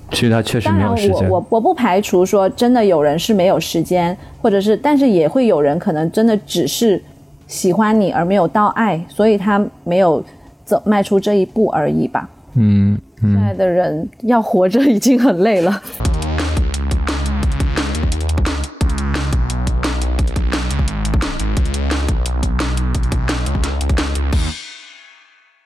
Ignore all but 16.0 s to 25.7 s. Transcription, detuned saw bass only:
X:1
M:4/4
L:1/8
Q:1/4=174
K:Dbmix
V:1 name="Detuned saw bass" clef=bass
E,,3 D,,4- D,,- | D,,3 E,, E,,3 z | D,,3 C,,4- C,,- | C,,3 D,, A,,,3 A,,, |
D,,3 C,,4- C,,- | C,,3 D,, D,, D,,2 D,, | E,, z6 z |]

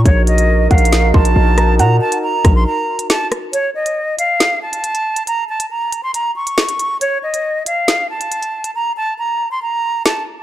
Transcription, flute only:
X:1
M:4/4
L:1/16
Q:1/4=138
K:Ebdor
V:1 name="Flute"
d2 e4 f4 =a6 | b2 =a2 b3 c' b4 a2 z2 | d2 e4 f4 =a6 | b2 =a2 b3 c' b2 d'6 |
d2 e4 f4 =a6 | b2 =a2 b3 c' b4 a2 z2 |]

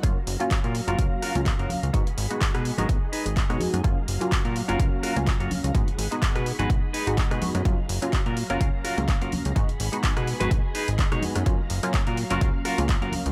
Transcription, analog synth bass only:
X:1
M:4/4
L:1/16
Q:"Swing 16ths" 1/4=126
K:F#
V:1 name="Analog synth bass" clef=bass
F,, z F,,, z2 A,, z F,,, C,, z2 C,, z F,,, C,, C,, | G,, G,,, G,,, z2 B,, z G,,, B,,, z2 G,,, z B,, F,, F,, | z2 F,,, z2 A,, z F,,, C,, z2 C,, z F,,, C,, C,, | G,, z G,,, z2 B,, z G,,, B,,, z2 G,,, z B,, F,, F,, |
F,, z F,,, z2 A,, z F,,, C,, z2 C,, z F,,, C,, C,, | G,, G,,, G,,, z2 B,, z G,,, B,,, z2 G,,, z B,, F,, F,, | F,, z F,,, z2 A,, z F,,, C,, z2 C,, z F,,, C,, C,, |]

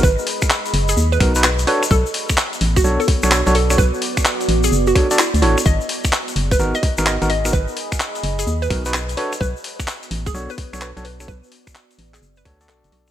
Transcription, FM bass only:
X:1
M:4/4
L:1/16
Q:"Swing 16ths" 1/4=128
K:Blyd
V:1 name="FM bass" clef=bass
G,,, z4 z F,,,2 D,,2 B,,,4 z2 | B,,, z4 z =A,,,2 B,,, z2 B,,,2 B,,,3 | B,,, z4 z =A,,,2 F,,,2 z3 =D,, A,,, z | G,,, z4 z F,,,2 G,,, z2 G,,,2 G,,,3 |
G,,, z4 z F,,,2 D,,2 B,,,4 z2 | B,,, z4 z =A,,,2 B,,, z2 B,,,2 B,,,3 | B,,, z4 z =A,,,2 F,,,2 =D,,2 B,,, F,,, B,,,2 |]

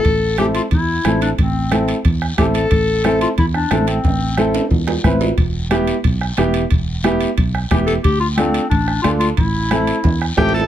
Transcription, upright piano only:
X:1
M:4/4
L:1/8
Q:1/4=180
K:Am
V:1 name="Upright piano"
z2 [CEA] z3 [CEA] z | z2 [CEA] z3 [CEA] z | z2 [CEA] z3 [CEA] z | z2 [CEA] z3 [CEB] z |
z2 [B,EG] z3 [B,EG] z | z2 [B,EG] z3 [B,EG] z | z2 [DFA] z3 [DFA] z | z2 [CEA] z3 [CEA] z |]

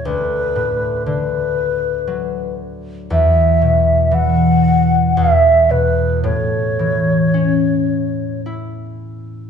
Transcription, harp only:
X:1
M:3/4
L:1/8
Q:1/4=58
K:A
V:1 name="Harp" clef=bass
D,, A,, D,2 F,2 | E,, B,, E,2 E,, B,, | A,, E, C2 E2 |]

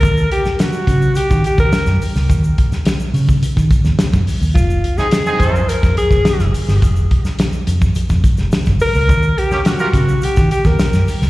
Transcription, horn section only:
X:1
M:4/4
L:1/16
Q:1/4=106
K:Fm
V:1 name="Horn section"
z16 | z16 | z3 [CEA] z [CEA]3 z8 | z16 |
z3 [B,DG] z [FGB] z8 z2 |]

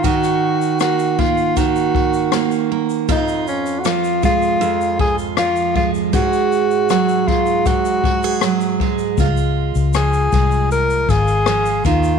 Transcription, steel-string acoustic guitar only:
X:1
M:4/4
L:1/16
Q:1/4=79
K:Db
V:1 name="Steel-string acoustic guitar" clef=bass
[E,G]4 B,2 B,2 E,2 G2 B,2 B,2 | [F,,F]4 F,2 A,2 F,,2 F2 F,2 A,2 | [A,,A]4 G,2 A,2 A,,2 G A G,2 A,2 | F4 F,2 A,4 F2 F,2 E,2 |]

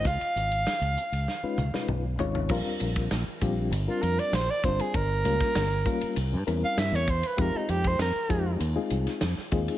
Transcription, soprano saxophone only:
X:1
M:4/4
L:1/16
Q:1/4=98
K:Bbmix
V:1 name="Soprano saxophone"
f12 z4 | z8 z F B d c d c A | B8 z3 f =e _d c =B | B E G c B4 z8 |]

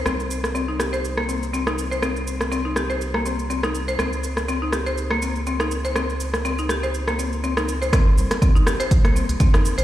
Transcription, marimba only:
X:1
M:4/4
L:1/16
Q:"Swing 16ths" 1/4=122
K:Bbdor
V:1 name="Marimba"
C z3 C E G c z B, C z C E z c | C z3 C E G c z B, C z C E z c | C z3 C E G c z B, C z C E z c | C z3 C E G c z B, C z C E z c |
C z3 C E G c z B, C z C E z c |]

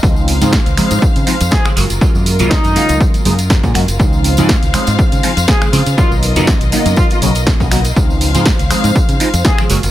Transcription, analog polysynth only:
X:1
M:4/4
L:1/16
Q:"Swing 16ths" 1/4=121
K:Db
V:1 name="Analog polysynth" clef=bass
[D,F,A,CE]3 [D,F,A,CE] z2 [D,F,A,CE]4 [D,F,A,CE] z2 [D,F,A,CA] [D,G,A,B,G] z | [D,G,A,B,F]3 [D,G,A,B,F] z2 [D,G,A,B,F]4 [D,G,A,B,E] z2 [D,G,A,B,A] [D,G,A,B,G] z | [D,F,A,CE]3 [D,F,A,CE] z2 [D,F,A,CE]4 [D,F,A,CE] z2 [D,F,A,CA] [D,F,A,CF] z | [D,G,B,_CE]3 [D,G,B,CE] z2 [D,G,B,CE]4 [D,G,B,CD] z2 [D,G,B,CA] [D,G,B,CG] z |
[D,F,A,CE]3 [D,F,A,CE] z2 [D,F,A,CE]4 [D,F,A,CE] z2 [D,F,A,CA] [D,G,A,B,G] z |]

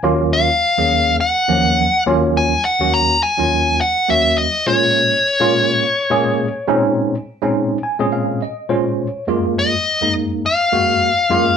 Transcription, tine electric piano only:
X:1
M:4/4
L:1/16
Q:"Swing 16ths" 1/4=104
K:Bbm
V:1 name="Tine electric piano"
z16 | z16 | z16 | z6 a2 f2 e2 d4 |
z16 |]
V:2 name="Tine electric piano"
[E,,G,B,DF]3 z2 [E,,G,B,DA]3 z2 [E,,F,G,B,D]2 z2 [E,,G,B,DF]2- | [E,,G,B,DF] z2 [E,,G,B,DG]2 z2 [E,,G,B,DF]3 z2 [E,,G,B,DG]2 z2 | [B,,A,B,DF]3 z2 [B,,A,B,DF]3 z2 [B,,A,B,DA]2 z2 [B,,A,CDE]2- | [B,,A,CDE] z2 [B,,A,CDE]2 z2 [B,,A,CDA]3 z2 [B,,A,DFc]2 z2 |
[G,,A,B,F]3 z2 [G,,A,B,E]3 z2 [G,,A,B,G]2 z2 [G,,A,B,F]2 |]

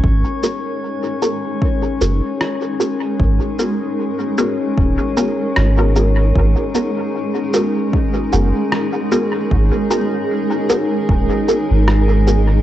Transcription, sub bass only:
X:1
M:4/4
L:1/16
Q:"Swing 16ths" 1/4=76
K:G#m
V:1 name="Sub bass" clef=bass
G,,, z8 z F,,, z4 z | G,,, z6 z D,,, z3 G,,,4 | G,,, z8 z F,,, z4 z | G,,, z6 z D,,, z2 G,,,4- G,,, |]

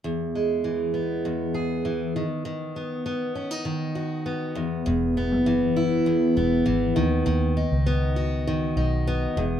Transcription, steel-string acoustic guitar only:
X:1
M:4/4
L:1/16
Q:1/4=100
K:E
V:1 name="Steel-string acoustic guitar" clef=bass
E,,2 G,2 E,2 B,2 E,,2 G2 E,2 D,2 | D,2 B,2 B,2 C D D,2 F2 B,2 E,,2 | E,,2 B,2 E,2 E2 E,,2 B,2 E,2 D,2 | D,2 D2 B,2 F2 D,2 D2 B,2 E,,2 |]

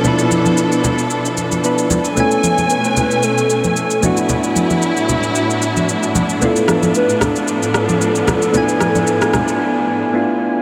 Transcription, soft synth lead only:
X:1
M:4/4
L:1/16
Q:"Swing 16ths" 1/4=113
K:Dlyd
V:1 name="Soft synth lead"
E12- E2 z2 | A4 B4 A3 A3 F E- | E12- E2 z2 | A4 B2 A8- A2- |
A12 z4 |]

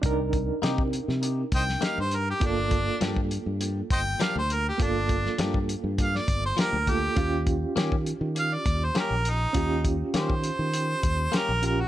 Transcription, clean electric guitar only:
X:1
M:4/4
L:1/8
Q:1/4=101
K:Gm
V:1 name="Clean electric guitar"
z2 [B,EG] z3 [B,EG] z | z2 [F,B,DG] z3 [F,B,DG] z | z2 [F,B,DG] z3 [F,B,DG] z | z2 [B,_DG] z3 [B,DG] z |
z2 [B,_DG] z3 [B,DG] z |]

